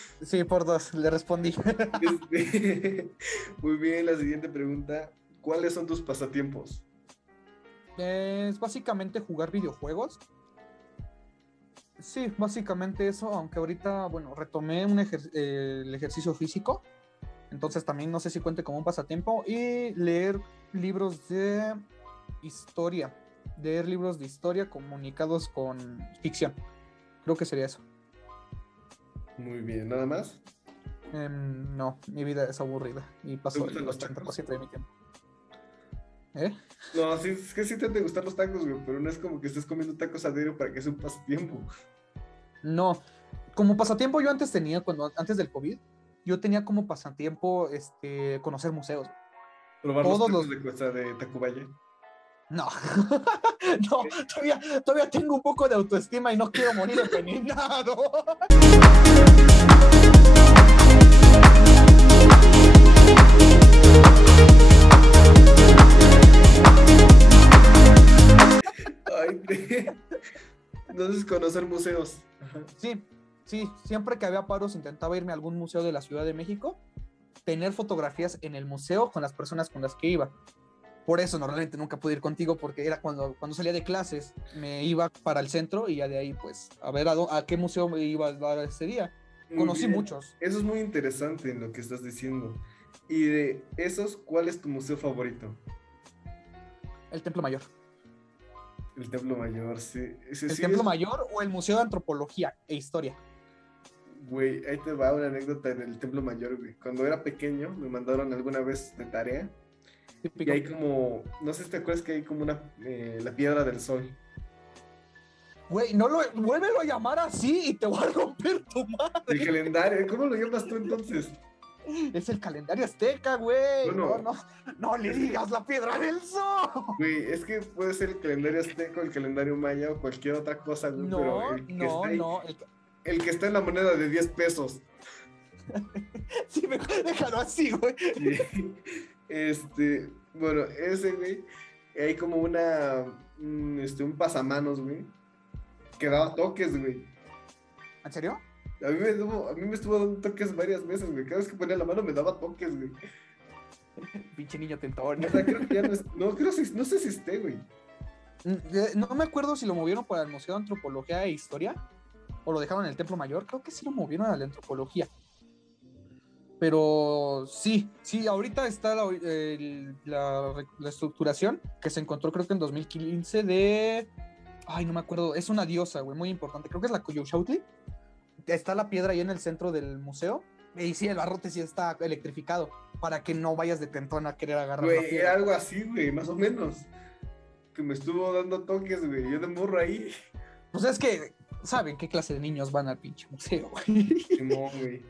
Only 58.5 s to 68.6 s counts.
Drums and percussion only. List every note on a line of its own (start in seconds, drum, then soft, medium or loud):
58.51 closed hi-hat medium
58.51 cabasa soft
58.62 open hi-hat loud
58.62 cabasa loud
58.73 closed hi-hat medium
58.73 cabasa soft
58.83 kick loud
58.83 clap loud
58.83 closed hi-hat medium
58.83 ride medium
58.83 cabasa medium
58.94 closed hi-hat medium
58.94 cabasa soft
59.05 open hi-hat loud
59.05 cabasa loud
59.16 closed hi-hat medium
59.16 cabasa soft
59.27 kick loud
59.27 closed hi-hat medium
59.27 ride medium
59.27 cabasa medium
59.38 closed hi-hat medium
59.49 kick medium
59.49 open hi-hat loud
59.49 cabasa loud
59.60 closed hi-hat medium
59.60 cabasa soft
59.70 kick loud
59.70 clap loud
59.70 closed hi-hat medium
59.70 ride medium
59.70 cabasa medium
59.81 closed hi-hat medium
59.92 open hi-hat loud
59.92 cabasa loud
60.03 closed hi-hat medium
60.03 cabasa soft
60.14 kick loud
60.14 closed hi-hat medium
60.14 ride medium
60.14 cabasa medium
60.25 closed hi-hat medium
60.25 cabasa soft
60.36 open hi-hat loud
60.36 cabasa medium
60.47 closed hi-hat medium
60.47 cabasa soft
60.57 kick loud
60.57 clap loud
60.57 closed hi-hat medium
60.57 ride medium
60.57 cabasa medium
60.68 closed hi-hat medium
60.68 cabasa soft
60.79 clap soft
60.79 open hi-hat loud
60.79 cabasa loud
60.90 closed hi-hat soft
60.90 cabasa soft
61.01 kick loud
61.01 closed hi-hat medium
61.01 ride medium
61.01 cabasa medium
61.12 open hi-hat medium
61.12 cabasa soft
61.23 kick medium
61.23 open hi-hat loud
61.23 cabasa medium
61.33 closed hi-hat soft
61.33 cabasa soft
61.44 kick loud
61.44 clap loud
61.44 closed hi-hat medium
61.44 ride medium
61.44 cabasa medium
61.55 closed hi-hat medium
61.66 open hi-hat loud
61.66 cabasa loud
61.77 closed hi-hat medium
61.77 cabasa soft
61.88 kick loud
61.88 closed hi-hat medium
61.88 ride medium
61.88 cabasa medium
61.99 closed hi-hat medium
61.99 cabasa soft
62.10 open hi-hat loud
62.10 cabasa medium
62.20 closed hi-hat medium
62.20 cabasa soft
62.31 kick loud
62.31 clap loud
62.31 closed hi-hat medium
62.31 ride medium
62.31 cabasa soft
62.42 closed hi-hat medium
62.42 cabasa soft
62.53 open hi-hat loud
62.53 cabasa medium
62.64 closed hi-hat medium
62.64 cabasa soft
62.75 kick loud
62.75 closed hi-hat medium
62.75 ride medium
62.75 cabasa medium
62.86 closed hi-hat medium
62.96 kick medium
62.96 open hi-hat loud
62.96 cabasa medium
63.07 closed hi-hat medium
63.07 cabasa soft
63.18 kick loud
63.18 clap loud
63.18 closed hi-hat medium
63.18 ride medium
63.18 cabasa soft
63.29 closed hi-hat medium
63.40 open hi-hat loud
63.40 cabasa loud
63.51 closed hi-hat medium
63.51 cabasa soft
63.62 kick loud
63.62 closed hi-hat medium
63.62 ride medium
63.62 cabasa medium
63.73 closed hi-hat medium
63.73 cabasa soft
63.83 open hi-hat loud
63.83 cabasa medium
63.94 closed hi-hat medium
63.94 cabasa soft
64.04 kick loud
64.04 clap loud
64.04 closed hi-hat medium
64.04 ride medium
64.04 cabasa medium
64.16 closed hi-hat medium
64.16 cabasa soft
64.27 clap soft
64.27 open hi-hat loud
64.27 cabasa medium
64.38 closed hi-hat medium
64.38 cabasa soft
64.49 kick loud
64.49 closed hi-hat medium
64.49 ride medium
64.49 cabasa medium
64.59 open hi-hat medium
64.59 cabasa soft
64.70 kick medium
64.70 open hi-hat loud
64.70 cabasa medium
64.81 closed hi-hat medium
64.81 cabasa soft
64.92 kick loud
64.92 clap loud
64.92 closed hi-hat medium
64.92 ride medium
64.92 cabasa medium
65.03 closed hi-hat medium
65.13 open hi-hat loud
65.13 cabasa loud
65.25 closed hi-hat medium
65.25 cabasa soft
65.36 kick loud
65.36 closed hi-hat medium
65.36 ride medium
65.36 cabasa medium
65.47 closed hi-hat medium
65.47 cabasa soft
65.57 open hi-hat loud
65.57 cabasa medium
65.68 closed hi-hat medium
65.68 cabasa soft
65.79 kick loud
65.79 clap loud
65.79 closed hi-hat medium
65.79 ride medium
65.79 cabasa soft
65.90 closed hi-hat medium
65.90 cabasa soft
66.01 open hi-hat loud
66.01 cabasa medium
66.11 closed hi-hat medium
66.11 cabasa soft
66.22 kick loud
66.22 closed hi-hat medium
66.22 ride medium
66.22 cabasa medium
66.33 closed hi-hat medium
66.44 kick medium
66.44 open hi-hat loud
66.44 cabasa medium
66.55 closed hi-hat medium
66.55 cabasa soft
66.66 kick loud
66.66 clap loud
66.66 closed hi-hat medium
66.66 ride medium
66.66 cabasa medium
66.77 closed hi-hat medium
66.87 open hi-hat loud
66.87 cabasa loud
66.99 closed hi-hat medium
66.99 cabasa soft
67.09 kick loud
67.09 closed hi-hat medium
67.09 ride medium
67.09 cabasa medium
67.20 closed hi-hat medium
67.20 cabasa soft
67.31 open hi-hat loud
67.31 cabasa loud
67.42 closed hi-hat medium
67.42 cabasa soft
67.52 kick loud
67.52 clap loud
67.52 closed hi-hat medium
67.52 ride medium
67.52 cabasa medium
67.64 closed hi-hat medium
67.64 cabasa soft
67.75 clap soft
67.75 open hi-hat loud
67.75 cabasa medium
67.85 closed hi-hat medium
67.85 cabasa soft
67.97 kick loud
67.97 closed hi-hat medium
67.97 ride medium
67.97 cabasa medium
68.07 open hi-hat medium
68.07 cabasa soft
68.18 kick medium
68.18 open hi-hat loud
68.18 cabasa loud
68.29 closed hi-hat medium
68.29 cabasa soft
68.40 clap loud
68.40 closed hi-hat medium
68.40 ride medium
68.40 cabasa soft
68.51 closed hi-hat medium
68.51 cabasa soft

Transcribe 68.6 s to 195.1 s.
Ay, Entonces, conocer museos. Ajá. Sí, sí, siempre que había paros intentaba irme a algún museo de la Ciudad de México, tener fotografías en el museo con las personas con las que iba. Por eso normalmente nunca pude ir contigo porque era cuando, cuando salía de clases, me iba para el centro y ya de ahí pues a ver a, dó- a qué museo me iba a dar ese día. Conocí bien. muchos. Eso es muy interesante en lo que estás diciendo. Y de esos, ¿cuál es tu museo favorito? El Templo Mayor. El Templo Mayor, sí. Ese El sí Templo es- Mayor o el Museo de Antropología e Historia. Güey, ahí te va una anécdota del Templo Mayor, güey. Cuando era pequeño, me mandaron alguna vez de tarea. Y Típico. hay como, no sé si te acuerdas que hay como una, eh, la piedra del sol. Güey, no lo, vuélvelo a llamar así y te voy a romper tu El madre. calendario, ¿cómo lo llamas tú entonces? Es el calendario azteca, güey. Bueno. No, no, no le digas la piedra del sol. Güey, es que puede ser el calendario azteco, el calendario maya o cualquier otra cosa, güey. No, pero el que, no, está ahí- no. el- el que está en la moneda de 10 pesos. sí, mejor déjalo así, güey. Este, bueno, ese, güey, hay como una, un, este, un pasamanos, güey, que daba toques, güey. ¿En serio? A mí, me estuvo, a mí me estuvo dando toques varias veces, güey. Cada vez que ponía la mano me daba toques, güey. Pinche niño tentón. O sea, creo que ya no es, no, creo si, no sé si esté, güey. Mm, eh, No me acuerdo si lo movieron para el Museo de Antropología e Historia o lo dejaron en el Templo Mayor. Creo que sí lo movieron a la antropología. Pero sí, sí, ahorita está la, el- la la estructuración que se encontró creo que en 2015 de... Ay, no me acuerdo, es una diosa, güey, muy importante. Creo que es la Coyolxauhqui. Está la piedra ahí en el centro del museo. Y sí, el barrote sí está electrificado para que no vayas de tentón a querer agarrar la Güey, piedra. era algo así, güey, más o menos. Que me estuvo dando toques, güey. Yo de morro ahí. Pues es que, ¿saben qué clase de niños van al pinche museo, güey? No, güey.